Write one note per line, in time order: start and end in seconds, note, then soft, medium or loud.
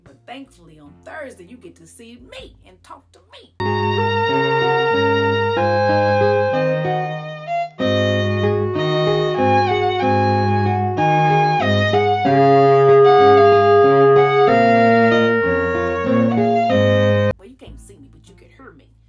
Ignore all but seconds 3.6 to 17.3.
3.60 4.25 G#2 medium
3.60 3.99 F#4 medium
3.60 5.58 A#5 loud
3.66 4.05 G#4 medium
3.98 5.59 A#4 medium
4.29 4.89 C#3 medium
4.29 4.49 C#4 medium
4.61 4.81 F#4 medium
4.93 5.53 G#2 medium
4.93 5.32 C#4 medium
5.57 6.49 G#2 medium
5.57 5.76 F4 medium
5.57 7.16 C5 medium
5.57 6.55 G#5 medium
5.89 6.08 D#4 medium
6.21 6.40 G#4 medium
6.53 7.12 D#3 medium
6.53 6.72 C4 medium
6.53 7.47 D#5 medium
6.85 7.04 F#4 medium
7.47 7.62 F5 medium
7.80 8.71 G#2 medium
7.80 8.19 C4 medium
7.80 11.94 F#4 medium
7.80 8.39 D#5 medium
8.43 8.63 G#4 medium
8.75 9.35 D#3 medium
8.75 8.95 D#4 medium
8.75 9.35 D#5 medium
9.07 9.27 G#4 medium
9.37 9.69 G#2 medium
9.37 9.58 C4 medium
9.37 9.70 G#5 loud
9.68 9.90 G#4 medium
9.68 10.01 F#5 medium
10.00 10.94 G#2 loud
10.00 10.42 C4 medium
10.00 10.65 G#5 medium
10.66 10.85 F#4 medium
10.98 11.58 D#3 medium
10.98 11.17 D#4 medium
10.98 11.63 G#5 loud
11.30 11.50 G#4 medium
11.61 11.91 G#2 loud
11.61 11.81 C4 medium
11.61 11.95 D#5 loud
11.93 12.13 G#4 medium
11.93 12.27 F#5 medium
12.25 13.17 C#3 loud
12.25 12.64 C#4 medium
12.25 14.49 G#4 medium
12.25 12.89 F5 loud
12.89 13.08 G#4 medium
13.05 13.38 F#5 loud
13.20 13.80 G#2 medium
13.20 13.40 C#4 medium
13.37 14.00 F5 loud
13.52 13.72 G#4 medium
13.84 14.13 C#3 medium
13.84 14.04 C#4 medium
14.16 14.35 G#4 medium
14.16 14.49 F#5 loud
14.47 15.39 A#2 loud
14.47 14.87 C4 medium
14.47 16.38 A#4 loud
14.47 15.11 F5 loud
15.11 15.31 F4 medium
15.11 15.25 D#5 medium
15.43 16.03 F2 medium
15.43 15.63 C#4 medium
15.43 16.33 C#5 medium
15.75 15.94 F4 medium
16.06 16.36 A#2 medium
16.06 16.26 C4 medium
16.32 16.39 F#5 medium
16.37 16.57 G#4 medium
16.37 16.71 F5 medium
16.69 17.31 G#2 loud
16.69 17.09 C4 medium
16.69 17.31 C5 medium
16.69 17.31 D#5 medium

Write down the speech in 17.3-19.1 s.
Well, you can't see me, but you can hear me.